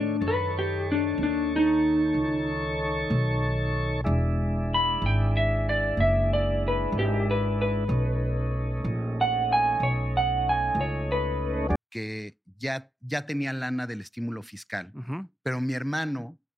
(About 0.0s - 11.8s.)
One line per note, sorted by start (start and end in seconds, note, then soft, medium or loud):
0.00 0.18 A2 medium
0.00 0.17 D#3 medium
0.00 0.16 A3 medium
0.00 0.24 D4 medium
0.00 0.17 C#5 medium
0.20 1.15 F#2 medium
0.20 4.01 D#3 medium
0.20 4.01 A4 medium
0.20 4.01 C#5 medium
0.28 0.56 B4 medium
0.59 0.87 G4 medium
0.92 1.20 D4 medium
1.18 2.11 D#2 medium
1.23 1.51 D4 medium
1.56 3.41 D#4 loud
2.14 3.07 C#2 medium
3.10 4.03 B1 medium
4.04 4.99 E1 medium
4.04 7.84 G#3 medium
4.04 7.84 D4 medium
4.04 7.84 E4 medium
4.74 5.03 B5 loud
5.02 5.94 G#1 medium
5.06 5.35 G5 medium
5.37 5.66 E5 loud
5.69 5.98 D5 medium
5.97 6.90 F#1 medium
5.97 6.30 E5 medium
6.33 6.62 D5 medium
6.68 6.95 B4 medium
6.92 7.85 G#1 medium
6.99 7.27 G4 medium
7.31 7.59 B4 medium
7.62 8.83 B4 medium
7.88 8.81 B1 medium
7.88 11.67 A3 medium
7.88 11.67 C#4 medium
7.88 11.67 D#4 medium
8.84 9.77 A#1 medium
9.21 9.49 F#5 loud
9.53 9.81 G#5 loud
9.80 10.73 B1 medium
9.80 10.12 C#5 medium
10.17 10.45 F#5 medium
10.49 10.77 G#5 medium
10.75 11.68 C#2 medium
10.81 11.09 C#5 medium
11.12 11.71 B4 loud
11.69 11.76 E2 medium
11.69 11.76 F#3 medium
11.69 11.76 G#3 soft
11.69 11.76 D4 medium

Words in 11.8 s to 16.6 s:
que ya, ya tenía lana del estímulo fiscal, pero mi hermano,